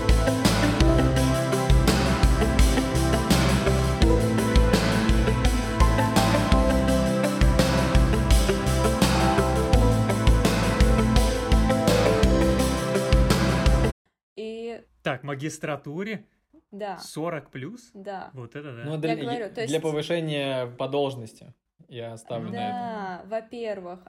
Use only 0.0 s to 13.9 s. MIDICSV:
0, 0, Header, 1, 7, 480
1, 0, Start_track
1, 0, Key_signature, 0, "major"
1, 0, Tempo, 714286
1, 781, Time_signature, 4, 2, 24, 8
1, 9354, End_track
2, 0, Start_track
2, 0, Title_t, "FM electric piano"
2, 0, Program_c, 0, 5
2, 0, Control_c, 0, 64, 127
2, 0, Note_on_c, 0, 45, 74
2, 0, Note_on_c, 0, 60, 78
2, 0, Note_on_c, 0, 69, 70
2, 0, Note_on_c, 0, 71, 70
2, 0, Note_on_c, 0, 76, 86
2, 510, Note_off_c, 0, 60, 0
2, 513, Note_off_c, 0, 69, 0
2, 515, Note_off_c, 0, 71, 0
2, 518, Note_off_c, 0, 76, 0
2, 533, Note_on_c, 0, 60, 75
2, 538, Note_on_c, 0, 64, 67
2, 541, Note_on_c, 0, 48, 71
2, 543, Note_on_c, 0, 67, 66
2, 550, Control_c, 0, 64, 0
2, 550, Note_on_c, 0, 75, 63
2, 555, Note_off_c, 0, 45, 0
2, 589, Note_off_c, 0, 75, 0
2, 594, Note_on_c, 0, 76, 79
2, 684, Control_c, 0, 64, 127
2, 1234, Note_off_c, 0, 48, 0
2, 2430, Note_off_c, 0, 60, 0
2, 2433, Note_off_c, 0, 64, 0
2, 2435, Note_off_c, 0, 67, 0
2, 2460, Note_off_c, 0, 76, 0
2, 2691, Note_on_c, 0, 57, 79
2, 2697, Note_on_c, 0, 60, 72
2, 2700, Note_on_c, 0, 45, 75
2, 2703, Note_on_c, 0, 64, 69
2, 2708, Control_c, 0, 64, 0
2, 2708, Note_on_c, 0, 70, 68
2, 2748, Note_off_c, 0, 70, 0
2, 2752, Note_on_c, 0, 71, 87
2, 2829, Control_c, 0, 64, 127
2, 3394, Note_off_c, 0, 45, 0
2, 3903, Note_off_c, 0, 71, 0
2, 3903, Note_on_c, 0, 84, 69
2, 3906, Note_on_c, 0, 81, 56
2, 4015, Note_off_c, 0, 81, 0
2, 4016, Note_off_c, 0, 84, 0
2, 4023, Note_on_c, 0, 81, 72
2, 4136, Note_off_c, 0, 81, 0
2, 4143, Note_on_c, 0, 79, 72
2, 4147, Note_on_c, 0, 76, 63
2, 4254, Note_off_c, 0, 76, 0
2, 4256, Note_off_c, 0, 79, 0
2, 4262, Note_on_c, 0, 76, 69
2, 4267, Note_on_c, 0, 72, 57
2, 4349, Note_off_c, 0, 57, 0
2, 4352, Note_off_c, 0, 60, 0
2, 4355, Note_off_c, 0, 64, 0
2, 4376, Note_on_c, 0, 55, 74
2, 4383, Note_on_c, 0, 60, 67
2, 4384, Note_off_c, 0, 72, 0
2, 4385, Note_on_c, 0, 48, 71
2, 4387, Note_on_c, 0, 64, 65
2, 4390, Control_c, 0, 64, 0
2, 4392, Note_on_c, 0, 72, 78
2, 4489, Note_off_c, 0, 76, 0
2, 4506, Control_c, 0, 64, 127
2, 5076, Note_off_c, 0, 48, 0
2, 6040, Note_off_c, 0, 72, 0
2, 6060, Note_on_c, 0, 81, 68
2, 6174, Note_off_c, 0, 81, 0
2, 6182, Note_on_c, 0, 79, 71
2, 6186, Note_on_c, 0, 76, 60
2, 6271, Note_off_c, 0, 55, 0
2, 6275, Note_off_c, 0, 60, 0
2, 6277, Note_off_c, 0, 64, 0
2, 6294, Note_off_c, 0, 76, 0
2, 6295, Note_off_c, 0, 79, 0
2, 6302, Note_on_c, 0, 76, 66
2, 6307, Note_on_c, 0, 72, 61
2, 6416, Note_off_c, 0, 72, 0
2, 6416, Note_off_c, 0, 76, 0
2, 6424, Note_on_c, 0, 72, 63
2, 6429, Note_on_c, 0, 69, 53
2, 6535, Note_on_c, 0, 57, 76
2, 6540, Note_on_c, 0, 60, 74
2, 6544, Note_off_c, 0, 69, 0
2, 6544, Note_on_c, 0, 45, 70
2, 6547, Note_on_c, 0, 64, 66
2, 6550, Control_c, 0, 64, 0
2, 6552, Note_on_c, 0, 69, 66
2, 6590, Note_off_c, 0, 69, 0
2, 6596, Note_on_c, 0, 71, 86
2, 6648, Control_c, 0, 64, 127
2, 6651, Note_off_c, 0, 72, 0
2, 7235, Note_off_c, 0, 45, 0
2, 7744, Note_on_c, 0, 79, 69
2, 7745, Note_off_c, 0, 71, 0
2, 7748, Note_on_c, 0, 76, 54
2, 7855, Note_off_c, 0, 76, 0
2, 7857, Note_off_c, 0, 79, 0
2, 7863, Note_on_c, 0, 76, 76
2, 7867, Note_on_c, 0, 72, 62
2, 7976, Note_off_c, 0, 76, 0
2, 7978, Note_off_c, 0, 72, 0
2, 7981, Note_on_c, 0, 74, 71
2, 7986, Note_on_c, 0, 71, 65
2, 8095, Note_off_c, 0, 74, 0
2, 8097, Note_off_c, 0, 71, 0
2, 8100, Note_on_c, 0, 72, 66
2, 8103, Note_on_c, 0, 69, 59
2, 8191, Note_off_c, 0, 57, 0
2, 8194, Note_off_c, 0, 60, 0
2, 8197, Note_off_c, 0, 64, 0
2, 8211, Note_on_c, 0, 55, 75
2, 8218, Note_on_c, 0, 60, 66
2, 8220, Note_on_c, 0, 48, 71
2, 8222, Note_on_c, 0, 64, 72
2, 8227, Note_on_c, 0, 71, 62
2, 8230, Control_c, 0, 64, 0
2, 8263, Note_off_c, 0, 72, 0
2, 8268, Note_off_c, 0, 71, 0
2, 8272, Note_on_c, 0, 72, 82
2, 8330, Note_off_c, 0, 69, 0
2, 8347, Control_c, 0, 64, 127
2, 8914, Note_off_c, 0, 48, 0
2, 9354, Note_off_c, 0, 55, 0
2, 9354, Note_off_c, 0, 60, 0
2, 9354, Note_off_c, 0, 64, 0
2, 9354, Note_off_c, 0, 72, 0
2, 9354, End_track
3, 0, Start_track
3, 0, Title_t, "Clean electric guitar"
3, 0, Program_c, 1, 27
3, 180, Note_on_c, 1, 60, 80
3, 273, Note_off_c, 1, 60, 0
3, 421, Note_on_c, 1, 62, 72
3, 514, Note_off_c, 1, 62, 0
3, 663, Note_on_c, 1, 60, 73
3, 755, Note_off_c, 1, 60, 0
3, 782, Note_on_c, 1, 60, 80
3, 874, Note_off_c, 1, 60, 0
3, 1022, Note_on_c, 1, 55, 67
3, 1115, Note_off_c, 1, 55, 0
3, 1263, Note_on_c, 1, 57, 87
3, 1355, Note_off_c, 1, 57, 0
3, 1622, Note_on_c, 1, 57, 76
3, 1714, Note_off_c, 1, 57, 0
3, 1862, Note_on_c, 1, 60, 85
3, 1954, Note_off_c, 1, 60, 0
3, 2104, Note_on_c, 1, 57, 71
3, 2195, Note_off_c, 1, 57, 0
3, 2462, Note_on_c, 1, 55, 80
3, 2555, Note_off_c, 1, 55, 0
3, 2702, Note_on_c, 1, 59, 79
3, 2794, Note_off_c, 1, 59, 0
3, 2942, Note_on_c, 1, 55, 77
3, 3034, Note_off_c, 1, 55, 0
3, 3179, Note_on_c, 1, 57, 80
3, 3273, Note_off_c, 1, 57, 0
3, 3542, Note_on_c, 1, 57, 81
3, 3634, Note_off_c, 1, 57, 0
3, 3659, Note_on_c, 1, 59, 83
3, 3753, Note_off_c, 1, 59, 0
3, 4020, Note_on_c, 1, 60, 84
3, 4113, Note_off_c, 1, 60, 0
3, 4260, Note_on_c, 1, 62, 70
3, 4353, Note_off_c, 1, 62, 0
3, 4501, Note_on_c, 1, 60, 72
3, 4594, Note_off_c, 1, 60, 0
3, 4621, Note_on_c, 1, 60, 78
3, 4714, Note_off_c, 1, 60, 0
3, 4862, Note_on_c, 1, 62, 68
3, 4954, Note_off_c, 1, 62, 0
3, 5101, Note_on_c, 1, 60, 90
3, 5194, Note_off_c, 1, 60, 0
3, 5463, Note_on_c, 1, 57, 73
3, 5555, Note_off_c, 1, 57, 0
3, 5703, Note_on_c, 1, 55, 82
3, 5795, Note_off_c, 1, 55, 0
3, 5943, Note_on_c, 1, 57, 75
3, 6035, Note_off_c, 1, 57, 0
3, 6302, Note_on_c, 1, 55, 77
3, 6395, Note_off_c, 1, 55, 0
3, 6542, Note_on_c, 1, 59, 75
3, 6635, Note_off_c, 1, 59, 0
3, 6782, Note_on_c, 1, 55, 75
3, 6874, Note_off_c, 1, 55, 0
3, 7021, Note_on_c, 1, 57, 82
3, 7114, Note_off_c, 1, 57, 0
3, 7381, Note_on_c, 1, 57, 82
3, 7474, Note_off_c, 1, 57, 0
3, 7502, Note_on_c, 1, 59, 83
3, 7594, Note_off_c, 1, 59, 0
3, 7859, Note_on_c, 1, 60, 82
3, 7953, Note_off_c, 1, 60, 0
3, 8101, Note_on_c, 1, 62, 75
3, 8194, Note_off_c, 1, 62, 0
3, 8341, Note_on_c, 1, 60, 76
3, 8434, Note_off_c, 1, 60, 0
3, 8460, Note_on_c, 1, 60, 82
3, 8553, Note_off_c, 1, 60, 0
3, 8700, Note_on_c, 1, 55, 71
3, 8793, Note_off_c, 1, 55, 0
3, 8941, Note_on_c, 1, 57, 85
3, 9034, Note_off_c, 1, 57, 0
3, 9300, Note_on_c, 1, 57, 78
3, 9354, Note_off_c, 1, 57, 0
3, 9354, End_track
4, 0, Start_track
4, 0, Title_t, "Analog synth pad"
4, 0, Program_c, 2, 89
4, 0, Note_on_c, 2, 57, 69
4, 0, Note_on_c, 2, 60, 80
4, 0, Note_on_c, 2, 64, 90
4, 0, Note_on_c, 2, 71, 70
4, 524, Note_off_c, 2, 64, 0
4, 525, Note_off_c, 2, 57, 0
4, 525, Note_off_c, 2, 71, 0
4, 539, Note_on_c, 2, 52, 66
4, 540, Note_on_c, 2, 55, 71
4, 542, Note_on_c, 2, 64, 82
4, 2674, Note_off_c, 2, 60, 0
4, 2678, Note_off_c, 2, 52, 0
4, 2679, Note_off_c, 2, 55, 0
4, 2700, Note_on_c, 2, 57, 74
4, 2701, Note_on_c, 2, 60, 77
4, 2702, Note_on_c, 2, 71, 73
4, 4364, Note_off_c, 2, 57, 0
4, 4365, Note_off_c, 2, 71, 0
4, 4383, Note_on_c, 2, 52, 66
4, 4384, Note_on_c, 2, 55, 69
4, 6520, Note_off_c, 2, 52, 0
4, 6521, Note_off_c, 2, 55, 0
4, 6541, Note_on_c, 2, 57, 74
4, 6541, Note_on_c, 2, 71, 72
4, 8204, Note_off_c, 2, 57, 0
4, 8204, Note_off_c, 2, 71, 0
4, 8220, Note_on_c, 2, 52, 67
4, 8222, Note_on_c, 2, 55, 69
4, 9354, Note_off_c, 2, 52, 0
4, 9354, Note_off_c, 2, 55, 0
4, 9354, Note_off_c, 2, 60, 0
4, 9354, Note_off_c, 2, 64, 0
4, 9354, End_track
5, 0, Start_track
5, 0, Title_t, "Fingered electric bass"
5, 0, Program_c, 3, 33
5, 61, Note_on_c, 3, 33, 102
5, 234, Note_off_c, 3, 33, 0
5, 300, Note_on_c, 3, 33, 102
5, 473, Note_off_c, 3, 33, 0
5, 540, Note_on_c, 3, 36, 93
5, 886, Note_off_c, 3, 36, 0
5, 1141, Note_on_c, 3, 36, 98
5, 1227, Note_off_c, 3, 36, 0
5, 1258, Note_on_c, 3, 36, 107
5, 1432, Note_off_c, 3, 36, 0
5, 1501, Note_on_c, 3, 36, 87
5, 1760, Note_off_c, 3, 36, 0
5, 1978, Note_on_c, 3, 36, 93
5, 2152, Note_off_c, 3, 36, 0
5, 2218, Note_on_c, 3, 36, 105
5, 2392, Note_off_c, 3, 36, 0
5, 2458, Note_on_c, 3, 36, 101
5, 2632, Note_off_c, 3, 36, 0
5, 2701, Note_on_c, 3, 33, 111
5, 2874, Note_off_c, 3, 33, 0
5, 3062, Note_on_c, 3, 33, 98
5, 3148, Note_off_c, 3, 33, 0
5, 3179, Note_on_c, 3, 33, 105
5, 3352, Note_off_c, 3, 33, 0
5, 3422, Note_on_c, 3, 35, 99
5, 3681, Note_off_c, 3, 35, 0
5, 3899, Note_on_c, 3, 33, 105
5, 4072, Note_off_c, 3, 33, 0
5, 4143, Note_on_c, 3, 33, 101
5, 4315, Note_off_c, 3, 33, 0
5, 4381, Note_on_c, 3, 36, 91
5, 4726, Note_off_c, 3, 36, 0
5, 4982, Note_on_c, 3, 36, 97
5, 5068, Note_off_c, 3, 36, 0
5, 5101, Note_on_c, 3, 36, 104
5, 5274, Note_off_c, 3, 36, 0
5, 5341, Note_on_c, 3, 36, 97
5, 5600, Note_off_c, 3, 36, 0
5, 5820, Note_on_c, 3, 36, 87
5, 5993, Note_off_c, 3, 36, 0
5, 6061, Note_on_c, 3, 36, 98
5, 6234, Note_off_c, 3, 36, 0
5, 6302, Note_on_c, 3, 36, 97
5, 6474, Note_off_c, 3, 36, 0
5, 6542, Note_on_c, 3, 33, 100
5, 6714, Note_off_c, 3, 33, 0
5, 6903, Note_on_c, 3, 33, 99
5, 6988, Note_off_c, 3, 33, 0
5, 7023, Note_on_c, 3, 33, 104
5, 7195, Note_off_c, 3, 33, 0
5, 7261, Note_on_c, 3, 35, 96
5, 7520, Note_off_c, 3, 35, 0
5, 7740, Note_on_c, 3, 33, 103
5, 7913, Note_off_c, 3, 33, 0
5, 7981, Note_on_c, 3, 33, 103
5, 8153, Note_off_c, 3, 33, 0
5, 8221, Note_on_c, 3, 36, 99
5, 8566, Note_off_c, 3, 36, 0
5, 8821, Note_on_c, 3, 36, 93
5, 8907, Note_off_c, 3, 36, 0
5, 8939, Note_on_c, 3, 36, 111
5, 9113, Note_off_c, 3, 36, 0
5, 9180, Note_on_c, 3, 36, 97
5, 9354, Note_off_c, 3, 36, 0
5, 9354, End_track
6, 0, Start_track
6, 0, Title_t, "Muted clean electric guitar strokes"
6, 64, Note_on_c, 9, 29, 43
6, 131, Note_off_c, 9, 29, 0
6, 541, Note_on_c, 9, 29, 42
6, 608, Note_off_c, 9, 29, 0
6, 1143, Note_on_c, 9, 29, 47
6, 1210, Note_off_c, 9, 29, 0
6, 1383, Note_on_c, 9, 29, 44
6, 1450, Note_off_c, 9, 29, 0
6, 1983, Note_on_c, 9, 29, 45
6, 2051, Note_off_c, 9, 29, 0
6, 3062, Note_on_c, 9, 29, 46
6, 3129, Note_off_c, 9, 29, 0
6, 3300, Note_on_c, 9, 29, 45
6, 3367, Note_off_c, 9, 29, 0
6, 3902, Note_on_c, 9, 29, 44
6, 3969, Note_off_c, 9, 29, 0
6, 4382, Note_on_c, 9, 29, 46
6, 4449, Note_off_c, 9, 29, 0
6, 4983, Note_on_c, 9, 29, 46
6, 5050, Note_off_c, 9, 29, 0
6, 5222, Note_on_c, 9, 29, 44
6, 5289, Note_off_c, 9, 29, 0
6, 5823, Note_on_c, 9, 29, 44
6, 5890, Note_off_c, 9, 29, 0
6, 6902, Note_on_c, 9, 29, 44
6, 6970, Note_off_c, 9, 29, 0
6, 7145, Note_on_c, 9, 29, 41
6, 7212, Note_off_c, 9, 29, 0
6, 7740, Note_on_c, 9, 29, 47
6, 7807, Note_off_c, 9, 29, 0
6, 8221, Note_on_c, 9, 29, 45
6, 8288, Note_off_c, 9, 29, 0
6, 8821, Note_on_c, 9, 29, 46
6, 8888, Note_off_c, 9, 29, 0
6, 9062, Note_on_c, 9, 29, 46
6, 9129, Note_off_c, 9, 29, 0
6, 9354, End_track
7, 0, Start_track
7, 0, Title_t, "Drums"
7, 61, Note_on_c, 9, 36, 98
7, 63, Note_on_c, 9, 42, 86
7, 128, Note_off_c, 9, 36, 0
7, 130, Note_off_c, 9, 42, 0
7, 182, Note_on_c, 9, 42, 60
7, 249, Note_off_c, 9, 42, 0
7, 301, Note_on_c, 9, 42, 103
7, 301, Note_on_c, 9, 54, 71
7, 302, Note_on_c, 9, 38, 101
7, 368, Note_off_c, 9, 42, 0
7, 368, Note_off_c, 9, 54, 0
7, 369, Note_off_c, 9, 38, 0
7, 422, Note_on_c, 9, 42, 61
7, 489, Note_off_c, 9, 42, 0
7, 540, Note_on_c, 9, 46, 63
7, 541, Note_on_c, 9, 36, 111
7, 607, Note_off_c, 9, 46, 0
7, 608, Note_off_c, 9, 36, 0
7, 659, Note_on_c, 9, 42, 53
7, 726, Note_off_c, 9, 42, 0
7, 780, Note_on_c, 9, 42, 77
7, 847, Note_off_c, 9, 42, 0
7, 901, Note_on_c, 9, 42, 55
7, 968, Note_off_c, 9, 42, 0
7, 1022, Note_on_c, 9, 42, 66
7, 1089, Note_off_c, 9, 42, 0
7, 1140, Note_on_c, 9, 42, 54
7, 1141, Note_on_c, 9, 36, 83
7, 1207, Note_off_c, 9, 42, 0
7, 1209, Note_off_c, 9, 36, 0
7, 1260, Note_on_c, 9, 54, 68
7, 1261, Note_on_c, 9, 38, 108
7, 1261, Note_on_c, 9, 42, 82
7, 1327, Note_off_c, 9, 54, 0
7, 1328, Note_off_c, 9, 38, 0
7, 1328, Note_off_c, 9, 42, 0
7, 1380, Note_on_c, 9, 42, 59
7, 1448, Note_off_c, 9, 42, 0
7, 1500, Note_on_c, 9, 42, 68
7, 1501, Note_on_c, 9, 36, 90
7, 1568, Note_off_c, 9, 36, 0
7, 1568, Note_off_c, 9, 42, 0
7, 1619, Note_on_c, 9, 42, 44
7, 1686, Note_off_c, 9, 42, 0
7, 1741, Note_on_c, 9, 36, 91
7, 1741, Note_on_c, 9, 42, 108
7, 1808, Note_off_c, 9, 36, 0
7, 1808, Note_off_c, 9, 42, 0
7, 1862, Note_on_c, 9, 42, 46
7, 1929, Note_off_c, 9, 42, 0
7, 1981, Note_on_c, 9, 42, 83
7, 2048, Note_off_c, 9, 42, 0
7, 2099, Note_on_c, 9, 42, 58
7, 2167, Note_off_c, 9, 42, 0
7, 2220, Note_on_c, 9, 42, 104
7, 2220, Note_on_c, 9, 54, 72
7, 2221, Note_on_c, 9, 38, 100
7, 2287, Note_off_c, 9, 54, 0
7, 2288, Note_off_c, 9, 38, 0
7, 2288, Note_off_c, 9, 42, 0
7, 2343, Note_on_c, 9, 42, 60
7, 2410, Note_off_c, 9, 42, 0
7, 2461, Note_on_c, 9, 46, 64
7, 2528, Note_off_c, 9, 46, 0
7, 2580, Note_on_c, 9, 42, 58
7, 2647, Note_off_c, 9, 42, 0
7, 2700, Note_on_c, 9, 42, 80
7, 2701, Note_on_c, 9, 36, 117
7, 2767, Note_off_c, 9, 42, 0
7, 2768, Note_off_c, 9, 36, 0
7, 2822, Note_on_c, 9, 42, 52
7, 2889, Note_off_c, 9, 42, 0
7, 2943, Note_on_c, 9, 42, 66
7, 3011, Note_off_c, 9, 42, 0
7, 3061, Note_on_c, 9, 42, 50
7, 3062, Note_on_c, 9, 36, 90
7, 3129, Note_off_c, 9, 36, 0
7, 3129, Note_off_c, 9, 42, 0
7, 3181, Note_on_c, 9, 54, 60
7, 3182, Note_on_c, 9, 38, 109
7, 3182, Note_on_c, 9, 42, 83
7, 3248, Note_off_c, 9, 54, 0
7, 3249, Note_off_c, 9, 38, 0
7, 3249, Note_off_c, 9, 42, 0
7, 3303, Note_on_c, 9, 42, 58
7, 3370, Note_off_c, 9, 42, 0
7, 3421, Note_on_c, 9, 42, 73
7, 3422, Note_on_c, 9, 36, 88
7, 3488, Note_off_c, 9, 42, 0
7, 3489, Note_off_c, 9, 36, 0
7, 3542, Note_on_c, 9, 42, 44
7, 3609, Note_off_c, 9, 42, 0
7, 3662, Note_on_c, 9, 36, 95
7, 3662, Note_on_c, 9, 42, 109
7, 3729, Note_off_c, 9, 36, 0
7, 3730, Note_off_c, 9, 42, 0
7, 3782, Note_on_c, 9, 42, 46
7, 3850, Note_off_c, 9, 42, 0
7, 3900, Note_on_c, 9, 36, 98
7, 3900, Note_on_c, 9, 42, 82
7, 3967, Note_off_c, 9, 36, 0
7, 3967, Note_off_c, 9, 42, 0
7, 4019, Note_on_c, 9, 42, 56
7, 4087, Note_off_c, 9, 42, 0
7, 4140, Note_on_c, 9, 54, 71
7, 4141, Note_on_c, 9, 38, 99
7, 4141, Note_on_c, 9, 42, 102
7, 4207, Note_off_c, 9, 54, 0
7, 4208, Note_off_c, 9, 42, 0
7, 4209, Note_off_c, 9, 38, 0
7, 4262, Note_on_c, 9, 42, 60
7, 4329, Note_off_c, 9, 42, 0
7, 4381, Note_on_c, 9, 36, 111
7, 4381, Note_on_c, 9, 46, 64
7, 4448, Note_off_c, 9, 46, 0
7, 4449, Note_off_c, 9, 36, 0
7, 4500, Note_on_c, 9, 42, 57
7, 4567, Note_off_c, 9, 42, 0
7, 4622, Note_on_c, 9, 42, 81
7, 4690, Note_off_c, 9, 42, 0
7, 4742, Note_on_c, 9, 42, 51
7, 4809, Note_off_c, 9, 42, 0
7, 4862, Note_on_c, 9, 42, 67
7, 4929, Note_off_c, 9, 42, 0
7, 4980, Note_on_c, 9, 42, 53
7, 4982, Note_on_c, 9, 36, 82
7, 5048, Note_off_c, 9, 42, 0
7, 5049, Note_off_c, 9, 36, 0
7, 5100, Note_on_c, 9, 54, 64
7, 5102, Note_on_c, 9, 38, 111
7, 5102, Note_on_c, 9, 42, 84
7, 5167, Note_off_c, 9, 54, 0
7, 5169, Note_off_c, 9, 38, 0
7, 5169, Note_off_c, 9, 42, 0
7, 5222, Note_on_c, 9, 42, 57
7, 5290, Note_off_c, 9, 42, 0
7, 5341, Note_on_c, 9, 42, 68
7, 5342, Note_on_c, 9, 36, 85
7, 5408, Note_off_c, 9, 42, 0
7, 5409, Note_off_c, 9, 36, 0
7, 5461, Note_on_c, 9, 42, 44
7, 5528, Note_off_c, 9, 42, 0
7, 5581, Note_on_c, 9, 36, 93
7, 5582, Note_on_c, 9, 42, 109
7, 5648, Note_off_c, 9, 36, 0
7, 5649, Note_off_c, 9, 42, 0
7, 5701, Note_on_c, 9, 42, 44
7, 5768, Note_off_c, 9, 42, 0
7, 5821, Note_on_c, 9, 42, 79
7, 5888, Note_off_c, 9, 42, 0
7, 5938, Note_on_c, 9, 42, 59
7, 6006, Note_off_c, 9, 42, 0
7, 6059, Note_on_c, 9, 54, 70
7, 6060, Note_on_c, 9, 38, 102
7, 6060, Note_on_c, 9, 42, 105
7, 6126, Note_off_c, 9, 54, 0
7, 6127, Note_off_c, 9, 42, 0
7, 6128, Note_off_c, 9, 38, 0
7, 6180, Note_on_c, 9, 42, 63
7, 6247, Note_off_c, 9, 42, 0
7, 6301, Note_on_c, 9, 42, 66
7, 6368, Note_off_c, 9, 42, 0
7, 6419, Note_on_c, 9, 42, 57
7, 6486, Note_off_c, 9, 42, 0
7, 6541, Note_on_c, 9, 36, 114
7, 6541, Note_on_c, 9, 42, 85
7, 6608, Note_off_c, 9, 36, 0
7, 6608, Note_off_c, 9, 42, 0
7, 6661, Note_on_c, 9, 42, 51
7, 6728, Note_off_c, 9, 42, 0
7, 6783, Note_on_c, 9, 42, 67
7, 6850, Note_off_c, 9, 42, 0
7, 6902, Note_on_c, 9, 36, 85
7, 6903, Note_on_c, 9, 42, 53
7, 6970, Note_off_c, 9, 36, 0
7, 6970, Note_off_c, 9, 42, 0
7, 7021, Note_on_c, 9, 54, 66
7, 7022, Note_on_c, 9, 38, 108
7, 7022, Note_on_c, 9, 42, 79
7, 7088, Note_off_c, 9, 54, 0
7, 7089, Note_off_c, 9, 38, 0
7, 7089, Note_off_c, 9, 42, 0
7, 7142, Note_on_c, 9, 42, 59
7, 7209, Note_off_c, 9, 42, 0
7, 7259, Note_on_c, 9, 42, 66
7, 7261, Note_on_c, 9, 36, 90
7, 7326, Note_off_c, 9, 42, 0
7, 7328, Note_off_c, 9, 36, 0
7, 7379, Note_on_c, 9, 42, 47
7, 7446, Note_off_c, 9, 42, 0
7, 7501, Note_on_c, 9, 36, 93
7, 7501, Note_on_c, 9, 42, 102
7, 7568, Note_off_c, 9, 36, 0
7, 7568, Note_off_c, 9, 42, 0
7, 7621, Note_on_c, 9, 42, 45
7, 7689, Note_off_c, 9, 42, 0
7, 7740, Note_on_c, 9, 36, 99
7, 7742, Note_on_c, 9, 42, 84
7, 7807, Note_off_c, 9, 36, 0
7, 7810, Note_off_c, 9, 42, 0
7, 7861, Note_on_c, 9, 42, 58
7, 7928, Note_off_c, 9, 42, 0
7, 7980, Note_on_c, 9, 42, 101
7, 7980, Note_on_c, 9, 54, 71
7, 7981, Note_on_c, 9, 38, 107
7, 8047, Note_off_c, 9, 42, 0
7, 8047, Note_off_c, 9, 54, 0
7, 8048, Note_off_c, 9, 38, 0
7, 8101, Note_on_c, 9, 42, 62
7, 8168, Note_off_c, 9, 42, 0
7, 8220, Note_on_c, 9, 36, 109
7, 8220, Note_on_c, 9, 49, 78
7, 8287, Note_off_c, 9, 49, 0
7, 8288, Note_off_c, 9, 36, 0
7, 8337, Note_on_c, 9, 42, 55
7, 8405, Note_off_c, 9, 42, 0
7, 8460, Note_on_c, 9, 42, 87
7, 8527, Note_off_c, 9, 42, 0
7, 8580, Note_on_c, 9, 42, 55
7, 8647, Note_off_c, 9, 42, 0
7, 8701, Note_on_c, 9, 42, 69
7, 8768, Note_off_c, 9, 42, 0
7, 8819, Note_on_c, 9, 42, 52
7, 8820, Note_on_c, 9, 36, 87
7, 8887, Note_off_c, 9, 42, 0
7, 8888, Note_off_c, 9, 36, 0
7, 8938, Note_on_c, 9, 54, 64
7, 8940, Note_on_c, 9, 38, 108
7, 8940, Note_on_c, 9, 42, 78
7, 9005, Note_off_c, 9, 54, 0
7, 9007, Note_off_c, 9, 38, 0
7, 9007, Note_off_c, 9, 42, 0
7, 9060, Note_on_c, 9, 42, 57
7, 9127, Note_off_c, 9, 42, 0
7, 9180, Note_on_c, 9, 36, 89
7, 9180, Note_on_c, 9, 42, 66
7, 9247, Note_off_c, 9, 36, 0
7, 9247, Note_off_c, 9, 42, 0
7, 9300, Note_on_c, 9, 42, 46
7, 9354, Note_off_c, 9, 42, 0
7, 9354, End_track
0, 0, End_of_file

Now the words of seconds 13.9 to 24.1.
И... Так, магистратуре? Да. 40 плюс? Да. Вот это да. Ну, для, говорю, то есть... для повышения по должности. Я ставлю на это. Да, во-первых.